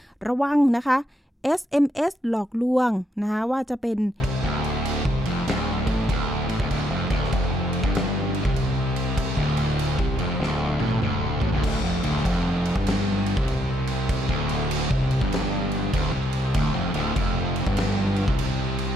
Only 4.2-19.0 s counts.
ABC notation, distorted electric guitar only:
X:1
M:4/4
L:1/16
Q:"Swing" 1/4=98
K:Dm
V:1 name="Distorted electric guitar" clef=bass
C, D,,4 C, F,,2 D,,2 A,,2 D,,2 A,, D,, | D,, F,, D,,2 F,,3 G,,4 C,4- C,- | C, D,,4 C, F,,2 D,,2 A,,2 D,,2 A,, D,, | D,, F,, D,,2 F,,3 G,,4 C,4- C,- |
C, D,,4 C,2 G,,4- G,, D,, C,3 | D,, F,, D,,2 F,,3 G,,4 C,4- C, |]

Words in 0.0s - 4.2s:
ระวังนะคะ SMS หลอกลวง นะคะว่าจะเป็น